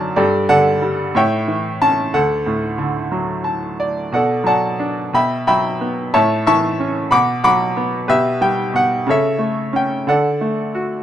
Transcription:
0.00 0.14 F#2 medium
0.00 0.14 D3 soft
0.00 0.16 F#3 medium
0.00 0.16 D5 medium
0.00 0.15 A5 medium
0.16 1.12 G2 medium
0.16 1.11 G4 medium
0.16 0.47 A4 medium
0.16 0.48 D5 medium
0.49 1.13 D3 medium
0.49 1.11 A4 medium
0.49 1.11 D5 medium
0.49 1.11 F#5 medium
0.82 1.14 G3 medium
1.15 2.10 A2 medium
1.15 2.10 C#5 medium
1.15 2.10 E5 medium
1.15 1.83 G5 medium
1.48 2.11 E3 soft
1.82 2.13 C#4 medium
1.82 2.15 A5 medium
2.14 4.09 D2 medium
2.14 3.09 A4 medium
2.14 2.84 F#5 medium
2.46 3.75 A2 medium
2.78 4.08 D3 medium
3.12 4.10 F#3 soft
3.44 3.76 A5 medium
3.80 4.11 D5 medium
4.12 5.11 B2 medium
4.12 5.11 A4 soft
4.12 4.45 D5 soft
4.12 4.46 F#5 medium
4.44 5.11 F#3 soft
4.44 5.10 D5 soft
4.44 5.10 A5 medium
4.48 5.11 F#5 medium
4.79 5.13 D4 soft
5.13 6.11 B2 medium
5.13 5.46 E5 medium
5.13 5.46 G5 medium
5.13 5.46 B5 medium
5.47 6.13 F#3 soft
5.47 6.10 E5 medium
5.47 6.10 G5 medium
5.47 6.16 B5 medium
5.81 6.13 B3 medium
6.14 7.09 A2 medium
6.14 7.07 C#5 medium
6.14 6.45 E5 medium
6.14 6.45 A5 medium
6.47 7.10 E3 medium
6.47 7.07 E5 medium
6.47 7.08 A5 medium
6.47 7.08 C#6 medium
6.80 7.11 C#4 medium
7.11 8.05 B2 medium
7.11 7.42 F#5 medium
7.11 7.43 B5 medium
7.11 7.43 D6 medium
7.44 8.07 F#3 medium
7.44 8.05 F#5 medium
7.44 8.05 B5 medium
7.44 8.11 D6 loud
7.77 8.08 B3 medium
8.08 8.72 B2 medium
8.08 9.03 G4 medium
8.08 9.03 B4 medium
8.08 8.43 E5 medium
8.41 9.05 G3 medium
8.41 8.75 G5 medium
8.74 9.06 B2 medium
8.74 9.09 F#5 medium
9.07 10.04 C#3 medium
9.07 10.04 A4 medium
9.07 10.05 C#5 medium
9.07 9.77 E5 medium
9.39 10.05 A3 soft
9.73 10.06 C#4 medium
9.73 10.06 G5 medium
10.07 11.02 D3 medium
10.07 11.02 A4 soft
10.07 11.02 D5 soft
10.07 11.02 F#5 medium
10.41 11.02 A3 soft
10.75 11.02 F#4 soft

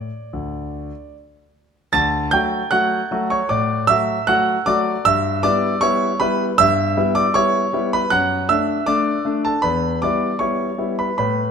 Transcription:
0.00 1.12 D5 medium
0.33 0.89 D2 soft
1.93 2.31 D2 medium
1.93 2.30 A5 medium
1.93 2.32 A6 loud
2.31 2.61 F#3 medium
2.31 2.61 A3 medium
2.31 2.62 F#4 medium
2.31 2.69 G5 medium
2.31 2.71 G6 loud
2.71 3.00 F#3 medium
2.71 3.00 A3 medium
2.71 3.00 F#4 medium
2.71 3.26 F#5 medium
2.71 3.26 F#6 loud
3.11 3.39 F#3 medium
3.11 3.40 A3 medium
3.11 3.40 F#4 medium
3.30 3.49 C#5 medium
3.30 3.50 C#6 medium
3.49 3.88 A2 medium
3.49 3.87 D5 medium
3.49 3.89 D6 medium
3.87 4.17 F#3 medium
3.87 4.17 A3 medium
3.87 4.17 F#4 medium
3.87 4.25 E5 medium
3.87 4.23 E6 loud
4.27 4.56 F#3 medium
4.27 4.56 A3 medium
4.27 4.56 F#4 medium
4.27 4.64 F#5 medium
4.27 4.62 F#6 loud
4.66 4.95 F#3 medium
4.66 4.95 A3 medium
4.66 4.96 F#4 medium
4.66 5.03 D5 medium
4.66 4.90 D6 loud
5.05 5.44 G2 medium
5.05 5.42 E5 medium
5.05 5.40 E6 loud
5.43 5.72 G3 medium
5.43 5.72 B3 medium
5.43 5.73 E4 medium
5.43 5.80 D5 medium
5.43 5.79 D6 loud
5.81 6.10 G3 medium
5.81 6.10 B3 medium
5.81 6.10 E4 medium
5.81 6.19 C#5 medium
5.81 6.16 C#6 loud
6.20 6.48 G3 medium
6.20 6.49 B3 medium
6.20 6.49 E4 medium
6.20 6.57 B4 medium
6.20 6.43 B5 loud
6.58 6.97 G2 medium
6.58 7.13 E5 medium
6.58 7.16 E6 loud
6.97 7.25 G3 medium
6.97 7.25 B3 medium
6.97 7.25 E4 medium
7.15 7.34 D5 medium
7.15 7.35 D6 loud
7.34 7.63 G3 medium
7.34 7.63 B3 medium
7.34 7.64 E4 medium
7.34 7.89 C#5 medium
7.34 7.92 C#6 loud
7.73 8.01 G3 medium
7.73 8.01 B3 medium
7.73 8.01 E4 medium
7.93 8.11 B4 medium
7.93 8.12 B5 loud
8.10 8.48 F#2 medium
8.10 8.47 F#5 medium
8.10 8.33 F#6 loud
8.49 8.77 A3 medium
8.49 8.77 D4 medium
8.49 8.85 E5 medium
8.49 8.87 E6 loud
8.86 9.15 A3 medium
8.86 9.15 D4 medium
8.86 9.41 D5 medium
8.86 9.40 D6 loud
9.25 9.53 A3 medium
9.25 9.53 D4 medium
9.45 9.63 A4 medium
9.45 9.64 A5 medium
9.62 10.01 E2 medium
9.62 9.99 B4 medium
9.62 9.97 B5 medium
10.02 10.30 G3 medium
10.02 10.30 B3 medium
10.02 10.31 E4 medium
10.02 10.38 D5 medium
10.02 10.36 D6 medium
10.39 10.68 G3 medium
10.39 10.68 B3 soft
10.39 10.69 E4 soft
10.39 10.95 C#5 medium
10.39 10.94 C#6 medium
10.78 11.07 G3 soft
10.78 11.07 B3 soft
10.78 11.07 E4 soft
10.99 11.18 B4 medium
10.99 11.16 B5 medium
11.18 11.50 A2 medium
11.18 11.50 B4 medium
11.18 11.50 B5 medium

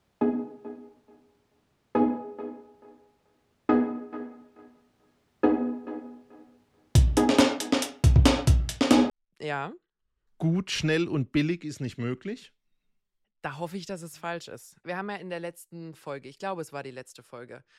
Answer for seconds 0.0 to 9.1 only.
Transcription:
0.21 0.30 B3 medium
0.21 0.30 D#4 medium
0.21 0.30 G#4 medium
1.95 2.04 B3 medium
1.95 2.04 D#4 medium
1.95 2.04 G#4 medium
3.69 3.78 B3 medium
3.69 3.78 D#4 medium
3.69 3.78 G#4 medium
5.43 5.52 B3 medium
5.43 5.52 D#4 medium
5.43 5.52 G#4 medium
6.95 kick loud
6.95 closed hi-hat medium
7.17 7.26 B3 medium
7.17 7.26 D#4 medium
7.17 7.26 G#4 medium
7.17 closed hi-hat medium
7.29 snare soft
7.39 snare loud
7.39 closed hi-hat medium
7.60 closed hi-hat medium
7.72 snare soft
7.82 closed hi-hat medium
8.04 kick medium
8.04 closed hi-hat medium
8.16 kick medium
8.25 snare loud
8.25 closed hi-hat medium
8.47 kick medium
8.47 closed hi-hat medium
8.69 closed hi-hat medium
8.81 snare soft
8.91 8.99 B3 medium
8.91 8.99 D#4 medium
8.91 8.99 G#4 medium
8.91 snare loud
8.91 closed hi-hat medium

